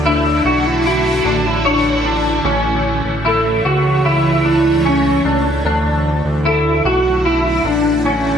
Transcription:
Already playing: D2 D3 A3 E4 F#4
0.06 D4 E4
0.45 B1 F#4
0.67 E4
0.86 E4 F#4
1.25 A1 D4
1.46 E4
1.65 D4 C#5
2.05 D4
2.45 A1 E3 C#4 C#5
3.05 A1
3.25 E4 A4
3.65 C#2 F#4
4.05 E4
4.45 D4
4.85 C#4
5.25 C#2 D4
5.65 D2 D3 A3 D4 E4 F#4
6.25 D2
6.45 E4 A4
6.85 B1 F#4
7.25 E4
7.61 A1 E4
7.65 D4
8.05 C#4

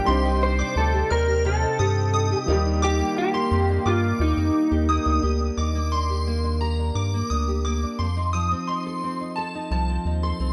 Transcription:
Already playing: F3 A#3 D4 G4 G5
0.05 C2 C3 G3 C4 D4 D#4 C5 C6
0.10 C5
0.25 D#4
0.42 G4 C5
0.59 D5 D6
0.76 D2 D#4 A4
0.94 G4
1.10 D#2 A#4 D5 F6
1.28 G4
1.45 C3 A4
1.61 D#4
1.79 G2 G4 D#6
2.13 D#4 D#6
2.31 G4
2.41 G4
2.46 D#2 D#3 F3 A#3 D#4
2.51 G3 G4
2.66 D4
2.82 D#3 G4 D6
3.00 A#3
3.17 D4 G4
3.34 G4 C6
3.51 F2 A#3
3.69 D4
3.85 G2 F4 G4 D6
4.19 D#2 D#4
4.37 F2 A#3
4.71 D#2 G4
4.89 A#3 D#6
5.05 D2 D4
5.23 D2 G4
5.40 D4
5.57 D#2 D#3 D6
5.75 A#3
5.92 D4 C6
6.10 G4
6.27 A#3
6.44 D4
6.61 G4 A#5
6.79 D4
6.95 G2 D6
7.14 A#3
7.30 D2 D4 D#6
7.48 G4
7.65 A#3 D6
7.83 D4
7.99 F2 F3 C6
8.17 D#4
8.33 F3 D#6
8.51 C4
8.67 D#4 C6
8.86 A4
9.04 C4
9.21 D#4
9.36 A4 A5
9.55 D#4
9.71 C2 F3 A5
9.89 C4
10.05 D#2 D#4
10.23 A4 C6
10.40 C2 C4

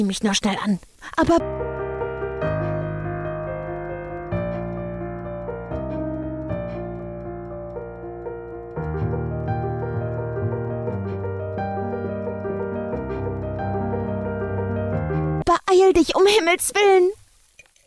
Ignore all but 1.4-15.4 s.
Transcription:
Already playing: C2 G4 D#5
1.60 A#4
1.79 G4
2.01 A#4
2.21 G4
2.41 G#1 D#5
2.60 F4
2.82 D#5
3.04 F4
3.25 D#5
3.47 C5
3.67 F4
3.89 C5
4.10 F4
4.31 A#1 D5
4.54 F4
4.77 D5
5.00 F4
5.25 D5
5.48 A#4
5.71 C2 D#5
5.90 D#4
5.97 D#4
6.22 D#5
6.49 A#1 D5
6.75 F4
6.99 D5
7.25 F4
7.50 D5
7.76 A#4
8.03 F4
8.26 A#4
8.52 F4
8.76 D#2 A#4
8.94 G4
9.01 A#2
9.13 A#4
9.31 D#5
9.48 A#2 G5
9.63 G4
9.70 A#3
9.82 A#4
9.94 A#2
10.01 D#5
10.18 A#4
10.36 G4
10.42 A#2
10.52 A#4
10.65 A#3
10.70 D#5
10.87 G2 A#4
11.05 G4
11.12 G3
11.23 A#4
11.40 D#5
11.57 G3 G5
11.77 G4
11.82 A#3
11.92 A#4
12.04 G3
12.09 D#5
12.27 A#4
12.44 G4
12.50 G3
12.59 A#4
12.72 A#3 D#5
12.93 C2 A#4
13.09 G4
13.15 G2
13.26 A#4
13.43 D#5
13.59 G2 G5
13.74 G4
13.80 A#3
13.93 A#4
14.03 G2
14.08 D#5
14.25 A#4
14.41 G4
14.47 G2
14.58 A#4
14.69 A#3
14.76 D#5
14.92 D#2 C5
15.09 G4
15.14 D#3
15.24 C5

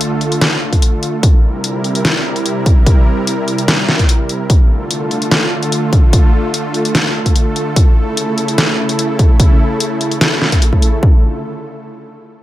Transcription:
Already playing: D3 A3 F4 A4
0.01 closed hi-hat
0.21 closed hi-hat
0.32 closed hi-hat
0.41 snare, closed hi-hat
0.73 kick, closed hi-hat
0.82 closed hi-hat
1.03 closed hi-hat
1.23 C3 G3 E4 A#4, kick, closed hi-hat
1.64 closed hi-hat
1.84 closed hi-hat
1.95 closed hi-hat
2.05 snare, closed hi-hat
2.36 closed hi-hat
2.46 closed hi-hat
2.66 kick, closed hi-hat
2.86 kick, closed hi-hat
3.27 closed hi-hat
3.48 closed hi-hat
3.58 closed hi-hat
3.68 snare, closed hi-hat
3.89 snare
3.99 kick, closed hi-hat
4.09 closed hi-hat
4.29 closed hi-hat
4.50 D3 A3 F4 A4, kick, closed hi-hat
4.91 closed hi-hat
5.11 closed hi-hat
5.22 closed hi-hat
5.31 snare, closed hi-hat
5.63 closed hi-hat
5.72 closed hi-hat
5.93 kick, closed hi-hat
6.13 kick, closed hi-hat
6.54 closed hi-hat
6.74 closed hi-hat
6.85 closed hi-hat
6.95 snare, closed hi-hat
7.26 kick, closed hi-hat
7.36 closed hi-hat
7.56 closed hi-hat
7.76 C#3 E4, kick, closed hi-hat
8.17 closed hi-hat
8.38 closed hi-hat
8.48 closed hi-hat
8.58 snare, closed hi-hat
8.89 closed hi-hat
8.99 closed hi-hat
9.19 kick, closed hi-hat
9.40 kick, closed hi-hat
9.80 closed hi-hat
10.01 closed hi-hat
10.11 closed hi-hat
10.21 snare, closed hi-hat
10.42 snare
10.52 kick, closed hi-hat
10.62 closed hi-hat
10.73 kick
10.82 closed hi-hat
11.03 D3 A3 F4 A4, kick

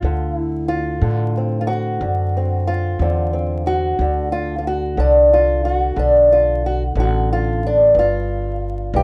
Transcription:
Already playing: F4
0.03 D2 D3
0.36 E4
0.68 F4
1.02 A2 D3
1.37 C4
1.61 F4
1.67 F#4
2.01 F#2 D3
2.37 C4
2.67 F4
2.99 E2 D3 C4
3.33 C4
3.67 F#4
3.99 D2 D3
4.32 F4
4.58 F4
4.67 F#4
4.97 C2 D3 D4
5.33 F4
5.65 F#4
5.96 B1 D3 D4
6.32 F4
6.66 F#4
6.95 A1 D3
7.00 F#4
7.33 F4
7.67 D4
7.95 G1 G2
7.99 F4
8.94 B1 G2 G4

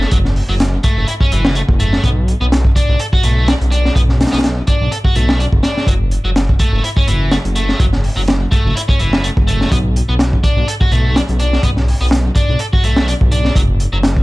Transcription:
Already playing: A3
0.01 snare
0.11 F#1 F#3, kick, closed hi-hat
0.25 snare
0.36 open hi-hat
0.49 F#1 F#3
0.60 snare, closed hi-hat
0.83 A3, kick, closed hi-hat
0.97 F#1
1.08 E4, closed hi-hat
1.21 C#4, kick
1.32 F#1 E3, closed hi-hat
1.45 snare
1.55 A3, closed hi-hat
1.69 F#1, kick
1.80 A3, closed hi-hat
1.93 snare
2.04 B1 B3, kick, closed hi-hat
2.28 closed hi-hat
2.41 B1 B3
2.52 snare, closed hi-hat
2.65 kick
2.76 D4, kick, closed hi-hat
2.89 B1
2.99 A4, closed hi-hat
3.13 F#4, kick
3.23 B1 A3, closed hi-hat
3.47 D4, snare, closed hi-hat
3.61 B1, closed hi-hat
3.71 D4, closed hi-hat
3.85 snare
3.95 B1 B3, kick, closed hi-hat
4.09 snare
4.21 snare, closed hi-hat
4.27 snare, closed hi-hat
4.32 B1 B3, snare, closed hi-hat
4.38 snare, closed hi-hat
4.44 snare, closed hi-hat
4.67 D4, kick, closed hi-hat
4.81 B1
4.91 A4, closed hi-hat
5.05 F#4, kick
5.15 B1 A3, closed hi-hat
5.29 snare
5.39 D4, closed hi-hat
5.53 F#1, kick
5.63 D4, snare, closed hi-hat
5.77 snare
5.87 F#1 F#3, kick, closed hi-hat
6.11 closed hi-hat
6.25 F#1 F#3
6.36 snare, closed hi-hat
6.49 kick
6.59 A3, kick, closed hi-hat
6.73 F#1
6.83 E4, closed hi-hat
6.97 C#4, kick
7.07 F#1 E3, closed hi-hat
7.31 A3, snare, closed hi-hat
7.45 F#1, closed hi-hat
7.55 A3, closed hi-hat
7.69 snare
7.79 F#1 F#3, kick, closed hi-hat
7.93 snare
8.04 open hi-hat
8.17 F#1 F#3
8.28 snare, closed hi-hat
8.51 A3, kick, closed hi-hat
8.65 F#1
8.75 E4, closed hi-hat
8.88 C#4, kick
8.99 F#1 E3, closed hi-hat
9.13 snare
9.23 A3, closed hi-hat
9.37 F#1, kick
9.47 A3, closed hi-hat
9.61 snare
9.71 B1 B3, kick, closed hi-hat
9.96 closed hi-hat
10.09 B1 B3
10.19 snare, closed hi-hat
10.33 kick
10.43 D4, kick, closed hi-hat
10.57 B1
10.68 A4, closed hi-hat
10.81 F#4, kick
10.91 B1 A3, closed hi-hat
11.15 D4, snare, closed hi-hat
11.29 B1, closed hi-hat
11.39 D4, closed hi-hat
11.53 snare
11.63 B1 B3, kick, closed hi-hat
11.77 snare
11.88 open hi-hat
12.01 B1 B3
12.11 snare, closed hi-hat
12.35 D4, kick, closed hi-hat
12.49 B1
12.59 A4, closed hi-hat
12.73 F#4, kick
12.84 B1 A3, closed hi-hat
12.96 snare
13.08 D4, closed hi-hat
13.21 B1, kick
13.32 D4, closed hi-hat
13.45 snare
13.56 F#1 F#3, kick, closed hi-hat
13.80 closed hi-hat
13.93 F#1 F#3
14.03 snare, closed hi-hat
14.17 kick

